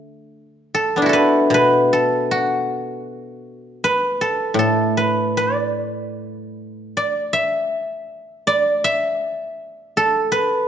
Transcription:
Already playing: D3 D4
0.75 A4
0.96 B3 D4
1.02 E4 F#4
1.09 A4 B4
1.50 B2
1.54 B4
1.93 A4
2.31 F#4
3.84 B4
4.21 A4
4.54 A2
4.59 A4
4.97 B4
5.37 D5
6.97 D5
7.33 E5
8.47 D5
8.84 E5
9.97 A4
10.32 B4

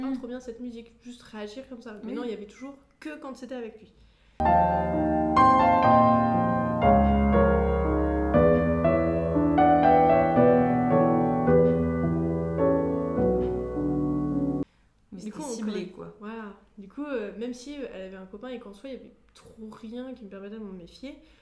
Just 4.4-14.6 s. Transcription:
Already playing: D#2 D#5 G5
4.45 F3 F5 A5
4.93 D#4
5.37 C4 G5 C6
5.59 F5 A5
5.83 A#2 D#5 G5
6.33 F3
6.82 C#2 C#5 F5
7.33 F3 A#4 C#5
7.85 D#4 G#4
8.34 E2 B4 D5
8.84 E3 C#5 E5
9.35 D4
9.58 D5 F#5
9.83 B3 E5 G5
10.09 C#5 E5
10.36 B2 B4 D5
10.90 E3 A4 C#5
11.47 E2 G4 B4
12.03 E3
12.58 C#4 G4 A4 C#5
13.17 B1 F#4 B4
13.76 D3
14.32 C#4

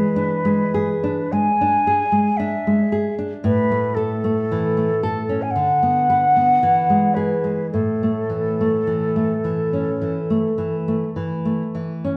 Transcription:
Already playing: E3 G#3 B4
0.16 D4
0.45 G#3
0.74 G#4
1.04 D4
1.32 G#3 G#5
1.61 D4
1.87 G#4
2.12 G#3
2.37 D4 E5
2.67 G#3
2.92 G#4
3.19 D4
3.44 A2 B4
3.71 A3
3.95 A4
4.24 A3
4.52 E3
4.77 A3
5.03 A4
5.29 C#4
5.42 G#5
5.51 F#5
5.56 D3
5.83 B3
6.10 B4
6.36 B3
6.63 E3
6.90 G#3
7.14 G#4 B4
7.44 G#3
7.71 A2 A4
8.03 A3
8.30 E3
8.61 A3
8.87 E3
9.16 A3
9.44 E3
9.73 C#4
10.02 E3
10.30 A3
10.58 E3
10.88 A3
11.16 E3
11.45 A3
11.75 E3
12.04 C#4

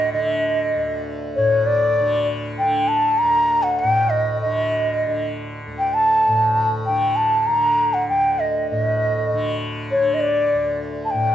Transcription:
Already playing: D2 A2 D3 D#5
0.13 D3 D#5
0.76 D2
1.35 A2 C#5
1.66 D5
2.00 D3
2.58 D3 G5
2.88 A5
3.18 A#5
3.22 D2
3.63 F#5
3.79 G5
3.84 A2
4.09 D#5
4.41 D3 D#5
5.07 D3
5.67 D2
5.78 G5
5.94 A5
6.28 A2
6.85 D3 G5
7.16 A5
7.47 D3 A#5
7.93 F#5
8.09 D2 G5
8.39 D#5
8.70 A2 D#5
9.33 D3
9.91 D3 C#5
10.14 D#5
10.20 D5
10.54 D2
11.05 A5
11.10 A2 G5

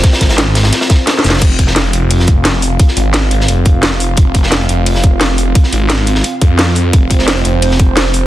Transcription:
Already playing: C4 F4 C5
0.03 kick, snare, closed hi-hat
0.12 snare, closed hi-hat
0.21 G#1, kick, snare, closed hi-hat
0.29 snare, closed hi-hat
0.38 snare, closed hi-hat
0.55 snare, closed hi-hat
0.64 snare, closed hi-hat
0.72 snare, closed hi-hat
0.81 snare, closed hi-hat
0.90 kick, snare, closed hi-hat
1.07 snare, closed hi-hat
1.16 snare, closed hi-hat
1.24 F1, snare, closed hi-hat, open hi-hat
1.29 snare, closed hi-hat
1.33 snare, closed hi-hat
1.37 snare, closed hi-hat
1.42 F1 F5, kick, closed hi-hat, crash
1.59 kick, closed hi-hat
1.67 snare
1.76 snare, closed hi-hat
1.85 closed hi-hat
1.93 F1, closed hi-hat
2.11 closed hi-hat, open hi-hat
2.20 snare
2.27 kick, closed hi-hat
2.45 snare, closed hi-hat
2.62 closed hi-hat, open hi-hat
2.80 kick, closed hi-hat
2.88 snare
2.97 G#1, closed hi-hat
3.13 snare, closed hi-hat
3.31 closed hi-hat
3.41 snare
3.48 F1, closed hi-hat
3.65 kick, closed hi-hat
3.83 F1, snare, closed hi-hat
4.00 closed hi-hat, open hi-hat
4.17 F1, kick, closed hi-hat
4.35 kick, closed hi-hat
4.43 snare
4.51 snare, closed hi-hat
4.61 closed hi-hat
4.69 F1, closed hi-hat
4.86 closed hi-hat, open hi-hat
4.95 snare
5.03 kick, closed hi-hat
5.21 snare, closed hi-hat
5.38 closed hi-hat, open hi-hat
5.55 kick, closed hi-hat
5.64 snare
5.72 G#1, closed hi-hat
5.89 snare, closed hi-hat
6.07 closed hi-hat
6.15 snare
6.24 closed hi-hat
6.42 F2, kick, closed hi-hat
6.59 snare, closed hi-hat
6.75 closed hi-hat, open hi-hat
6.93 F1 C5, kick, closed hi-hat
7.11 kick, closed hi-hat
7.19 snare
7.28 snare, closed hi-hat
7.36 closed hi-hat
7.45 F1, closed hi-hat
7.62 closed hi-hat, open hi-hat
7.71 snare
7.80 kick, closed hi-hat
7.97 snare, closed hi-hat
8.14 closed hi-hat, open hi-hat

